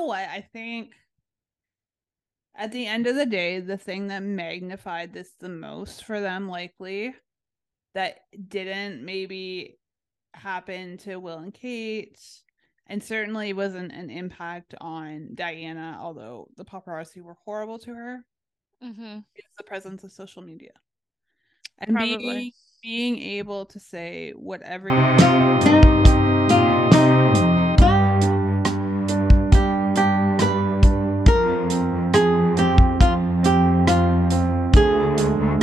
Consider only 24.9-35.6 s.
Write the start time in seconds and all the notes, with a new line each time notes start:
Already playing: C3 C4 G4 D#5 C6 D#6
24.97 D#4
25.17 C4 D#4 G4, snare, closed hi-hat
25.21 F4
25.41 D#4
25.61 G2 C4, closed hi-hat
25.66 D#4
25.83 D#4, kick
26.04 C3 C4 D#4 G4, kick, closed hi-hat
26.26 C4
26.48 A#2 F4 G4, closed hi-hat
26.69 D#4
26.91 C3 C4 D#4 G4, snare, closed hi-hat
27.13 D#4
27.35 F2 C4, closed hi-hat
27.57 D#4
27.78 G2 G3 G4, kick, closed hi-hat
28.22 D4, closed hi-hat
28.43 G2
28.65 G2 G3, cross-stick, closed hi-hat
29.08 D4, closed hi-hat
29.30 kick
29.52 G2 G3 G4, kick, closed hi-hat
29.96 D4 G4, closed hi-hat
30.39 G3 B4, cross-stick, closed hi-hat
30.83 D4, kick, closed hi-hat
31.26 F2 F3 A#4, kick, closed hi-hat
31.70 C4, closed hi-hat
31.92 F2
32.14 F2 F3 G#4, cross-stick, closed hi-hat
32.57 C4 G4, closed hi-hat
32.78 kick
33.00 F2 F3 F4, kick, closed hi-hat
33.43 C4 G4, closed hi-hat
33.87 F3 F4, cross-stick, closed hi-hat
34.30 C4, closed hi-hat
34.73 D2 D3 G#4, kick, closed hi-hat
35.17 G#3, closed hi-hat
35.39 D2